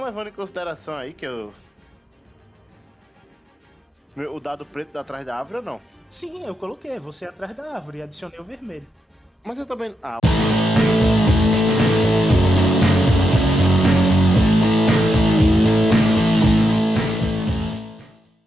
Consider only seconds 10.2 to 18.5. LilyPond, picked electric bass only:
\new Staff \with { instrumentName = "Picked electric bass" } { \clef bass \time 4/4 \key a \mixolydian \tempo 4 = 116 a,,4 a,,8 a,,8 e,,8 a,,8 a,,8 a,,8 | fis,,4 fis,,8 fis,,8 cis,8 fis,,8 fis,,8 fis,,8 | a,,4 a,,8 a,,8 e,,8 a,,8 a,,8 a,,8 | a,,4 a,,8 a,,8 e,,8 a,,8 a,,8 a,,8 | }